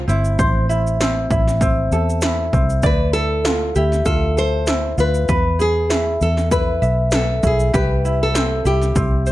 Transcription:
Already playing: G4 C5 E5
0.08 G1 C4 E4, shaker
0.25 shaker
0.39 A1 C5, kick, shaker
0.69 E4, shaker
0.87 shaker
1.01 C4, snare, shaker
1.31 A1 E4, kick, shaker
1.47 snare, shaker
1.61 C4, kick, shaker
1.91 E2 A4, shaker
2.10 shaker
2.21 E4, snare, shaker
2.53 C2 C4, kick, shaker
2.70 shaker
2.83 D2 B4 D5, kick, shaker
3.13 E4 A4, shaker
3.45 F4, snare, shaker
3.75 D2 E4 G4, shaker
3.92 snare, shaker
4.06 D2 F4 A4, kick, shaker
4.37 A4 C5, shaker
4.67 E4, snare, shaker
4.98 D2 F4 B4, shaker
5.14 shaker
5.29 E2 B4, kick, shaker
5.59 G#4, shaker
5.90 E4, snare, shaker
6.21 E2 A4, shaker
6.37 snare, shaker
6.51 E4 B4, kick, shaker
6.82 B1 E5, shaker
7.11 A4, snare, shaker
7.43 B1 E4 G#4, kick, shaker
7.60 shaker
7.73 C2 G4 B4, kick, shaker
8.05 E4, shaker
8.23 A4
8.34 C4, snare, shaker
8.65 C2 E4 G4, shaker
8.82 snare, shaker
8.96 C2 C4, kick, shaker
9.26 C5, shaker

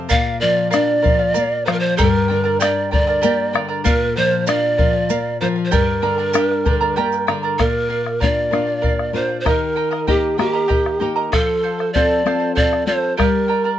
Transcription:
0.09 A#2 A#4 D5 F5, bombo low, shaker
0.40 F3 A#4 D5 F5
0.56 D5 F5
0.70 D4 A#4 D5 F5, bombo rim, shaker
1.02 F3 A#4 D5 F5, bombo low
1.19 D5 F5
1.34 A#3 A#4 D5 F5, shaker
1.65 F3 A#4 C5 D5 F5, bombo rim
1.73 A#4
1.80 C5 D5 F5
1.97 G2 G4 A4 A#4 D5 G5 A#5, bombo low, shaker
2.10 A#4
2.28 D3 A#4 D5 G5 A#5
2.44 A#4 D5 A#5
2.60 D4 G4 A#4 D5 G5 A#5, bombo rim, shaker
2.91 D3 A#4 D5 G5 A#5, bombo low
3.07 A#4 D5 A#5
3.22 A#3 G4 A#4 D5 G5 A#5, shaker
3.53 D3 A#4 D5 G5 A#5, bombo rim
3.69 A#4 D5 A#5
3.84 A#2 A#4 D5 F5, bombo low, shaker
4.16 F3 A#4 C5 D5 F5
4.31 D5 F5
4.47 D4 A#4 D5 F5, bombo rim, shaker
4.78 F3 A#4 D5 F5, bombo low
4.93 D5 F5
5.10 A#3 A#4 D5 F5, shaker
5.41 F3 A#4 C5 D5 F5
5.56 D5 F5
5.65 C5
5.71 G2 G4 A#4 D5 G5 A#5, bombo low, shaker
6.02 D3 A#4 D5 G5 A#5
6.18 A#4 D5 A#5
6.33 D4 G4 A#4 D5 G5 A#5, bombo rim, shaker
6.51 bombo rim
6.65 D3 A#4 D5 G5 A#5, bombo low, shaker
6.81 A#4 D5 A#5
6.96 A#3 G4 A#4 D5 G5 A#5
7.12 bombo rim, shaker
7.27 D3 A#4 D5 G5 A#5, bombo rim
7.43 A#4 D5 A#5
7.58 A#2 A#4 D5 F5, bombo rim, bombo low
7.89 A#4 D5 F5
8.04 D5 F5, bombo rim
8.20 A#3 D4 F4 A#4 D5 F5, bombo low
8.51 A#3 D4 F4 A#4 D5 F5, bombo rim
8.67 D5 F5
8.82 A#4 D5 F5, bombo rim, bombo low
8.99 bombo rim
9.13 A#3 D4 F4 A#4 C5 D5 F5
9.29 D5 F5
9.40 G4 C5
9.45 D#3 A#4 D#5 G5 A#5, bombo rim, bombo low
9.76 A#4 D#5 G5 A#5
9.91 A#4 D#5 A#5, bombo rim
10.07 A#3 D#4 G4 A#4 D#5 G5 A#5, bombo low
10.38 A#3 D#4 G4 A#4 D#5 G5 A#5, bombo rim
10.53 A#4 D#5 A#5
10.68 G4 A#4 D#5 G5 A#5, bombo rim, bombo low
10.86 bombo rim
11.00 A#3 D#4 G4 A#4 D#5 G5 A#5
11.16 A#4 D#5 A#5
11.32 F3 A4 C5 F5, bombo rim, bombo low
11.63 A4 C5 F5
11.79 C5 F5, bombo rim
11.93 C4 F4 A4 C5 D5 F5, bombo low
12.26 C4 F4 A4 C5 F5, bombo rim
12.40 C5 F5
12.55 A4 C5 D5 F5, bombo rim, bombo low
12.73 bombo rim
12.87 C4 F4 A4 C5 F5
13.03 C5 F5
13.17 G3 G4 A#4 D5 G5 A#5, bombo rim, bombo low
13.48 A#4 D5 G5 A#5
13.64 A#4 D5 A#5

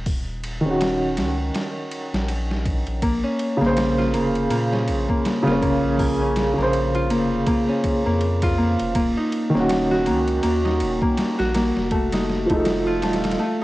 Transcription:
Already playing: D#1
0.06 kick, open hi-hat
0.43 ride
0.61 D#1 D#3
0.65 C#4
0.70 F#4
0.81 snare, ride
1.17 C#2, snare, ride
1.54 snare, ride
1.91 ride
2.14 A#1, snare
2.28 ride
2.51 snare
2.65 kick, ride
2.87 A#1, ride
3.02 A#1 A#3, kick, ride
3.24 C#4
3.39 ride
3.57 C#3
3.61 A#1 A#3, snare
3.66 C5
3.77 snare, ride
3.98 F4, snare
4.14 F1 A#3, ride
4.35 ride
4.50 A#2 A#3, ride
4.72 C#4, snare
4.88 A#1, ride
5.09 A#3, kick
5.25 snare, ride
5.43 C#3 F4
5.47 F1 A#3, snare
5.52 C#4
5.62 A#3, kick, ride
5.84 A#1
5.99 A#3, kick, open hi-hat
6.21 C#4
6.36 snare, ride
6.54 C#3
6.58 A#1 A#3, snare
6.62 C5
6.73 ride
6.95 F4, ride
7.10 F1 A#3, ride
7.47 A#3, kick, ride
7.69 C#4
7.84 kick, ride
8.06 F2 A#3
8.21 ride
8.42 F4, kick, ride
8.58 A#3
8.80 F1, ride
8.95 D#1 A#3, kick, ride
9.17 D#4
9.32 ride
9.50 D#3
9.54 D#1 A#3 C#4, snare
9.59 F#4
9.69 snare, ride
9.91 F#4, snare
10.06 C#2 A#3, ride
10.28 ride
10.43 D#2 A#3, ride
10.65 D#4, snare
10.80 D#1, ride
11.02 A#3, kick
11.17 snare, ride
11.38 A#1 F#4, snare
11.54 A#3, snare, ride
11.77 F1, snare
11.91 A3, kick, ride
12.12 D#4, snare, ride
12.29 snare
12.46 F3 A3, kick, ride
12.50 F1 D#4
12.55 A4
12.65 snare, ride
12.87 F4
13.02 D#1 A3, snare, ride
13.13 snare, ride
13.24 snare, ride
13.31 snare, ride
13.39 A3

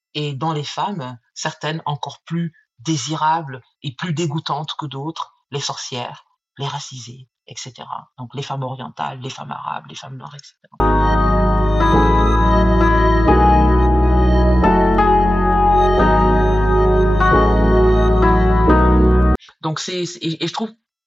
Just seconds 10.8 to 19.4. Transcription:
Already playing: G#1 F#3 B3 D#4 F#4 G#4 D#5
11.80 E4
11.92 A1 E3 A3 C#4 G#4
12.81 E4
13.27 B1 D#3 A3 B3 G#4
13.31 F#4
14.62 F#1 F#3 A3 E4 A4
14.66 F#4
14.98 G#4
15.97 G#1 F#3 B3 D#4 G#4
17.20 F#4
17.31 A1 E3 A3 C#4
17.35 G#4
18.22 E4
18.67 B1 D#3 A3 B3 D#4 F#4

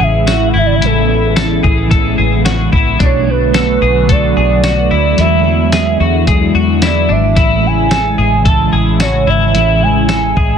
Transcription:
Already playing: C#3 E3 G#3 C#4 E4
0.00 A1 G#4 E5
0.27 F#4, snare, closed hi-hat, tambourine
0.48 F#5
0.54 G#1 E4 E5
0.66 D5
0.75 E5
0.81 A1 A2 E3 G#3 B3 C#4 E4 A4, closed hi-hat
0.86 E4
1.08 C#4 E4
1.13 G#3
1.36 A4, snare, closed hi-hat, tambourine
1.63 A1 G#4, kick
1.87 E3 A4
1.91 G#3, kick, closed hi-hat
1.96 C#4 E4
2.18 A1 G#4
2.45 F#4, snare, closed hi-hat, tambourine
2.72 A1 E4, kick
2.99 B1 B2 D3 F#3 A3 D4 F#4, kick, closed hi-hat
3.04 C#5
3.27 D4 F#4 B4
3.32 A3
3.54 A4, snare, closed hi-hat, tambourine
3.82 B1 G#4
4.05 F#3 A4, kick, closed hi-hat
4.10 A3 D4 D5
4.18 F#4
4.37 B1 G#4
4.64 F#4, snare, closed hi-hat, tambourine
4.91 D2 E4
5.17 E2 D3 E3 G#3 D4 E4 F#4 E5, closed hi-hat
5.44 D4 F#4
5.50 G#3
5.72 G#4, snare, closed hi-hat, tambourine
6.00 E2 F#4
6.23 E3
6.27 G#3 G#4, kick, closed hi-hat
6.32 D4 F#4
6.54 E2 F#4
6.82 E4 D5, snare, closed hi-hat, tambourine
7.09 G#1 D4 E5
7.35 A1 A2 C#3 E3 G#3 C#4 E4 E5, kick, closed hi-hat
7.40 E4
7.63 C#4 E4 G#5
7.68 G#3
7.91 A4, snare, closed hi-hat, tambourine
8.18 A1 G#4
8.42 E3 A4, kick, closed hi-hat
8.47 G#3 A5
8.51 C#4 E4
8.73 A1 G#4
9.00 F#4 C#5, snare, closed hi-hat, tambourine
9.27 G#1 E4 E5
9.53 A1 A2 E3 G#3 C#4 E4 E5, closed hi-hat
9.80 C#4 E4 G#5
9.86 G#3
10.09 A4, snare, closed hi-hat, tambourine
10.37 A1 G#4, kick

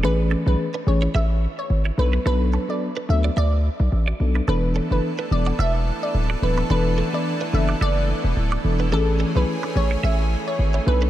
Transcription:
0.03 A1 E3 A3 C#4 G#4 A4 B4
0.31 C#4 A4
0.46 B1 E3 A3 C#4 G#4 B4
0.74 D4 B4
0.86 A1 E3 A3 C#4 G#4 C#5
1.02 E4 C#5
1.14 A1 G#4 E5
1.59 C#5
1.70 G#1
1.85 E4 C#5
1.97 B1 F#3 B3 D4 A4 B4
2.13 D4 B4
2.25 B1 F#3 B3 D4 A4 B4
2.53 C#4 A4
2.68 F#3 B3 D4 A4 D5
2.97 D4 B4
3.09 D2 F#3 B3 D4 A4 E5
3.24 F#4 D5
3.37 D2 A4 D5 E5
3.80 B1
3.92 A1
4.08 F#4 D5
4.20 B1 F#3 B3 D4 A4
4.35 D4 B4
4.48 E1 E3 A3 B3 D4 A4 B4
4.76 C#4 A4
4.90 F#1 E3 B3 D4 A4 B4
5.19 D4 B4
5.31 E1 E3 B3 D4 A4 D5
5.46 F#4 D5
5.59 E1 A4 E5
6.03 D5
6.14 D1
6.30 F#4 D5
6.42 D1 E3 B3 D4 A4 B4
6.58 D4 B4
6.70 E1 E3 B3 D4 A4 B4
6.98 C#4 A4
7.13 E3 B3 D4 A4 D5
7.41 D4 B4
7.53 F#1 E3 B3 D4 A4 E5
7.69 F#4 D5
7.81 F#1 A4 D5 E5
8.24 E1
8.37 D1
8.52 F#4 D5
8.64 E1 E3 B3 D4 A4
8.80 D4 B4
8.92 A1 E3 A3 C#4 G#4 A4
9.20 C#4 A4
9.35 B1 E3 A3 C#4 G#4 B4
9.63 D4 B4
9.75 A1 E3 A3 C#4 G#4 C#5
9.91 E4 C#5
10.03 A1 G#4 E5
10.48 C#5
10.59 G#1
10.74 E4 C#5
10.86 B1 F#3 B3 D4 A4 B4
11.02 D4 B4

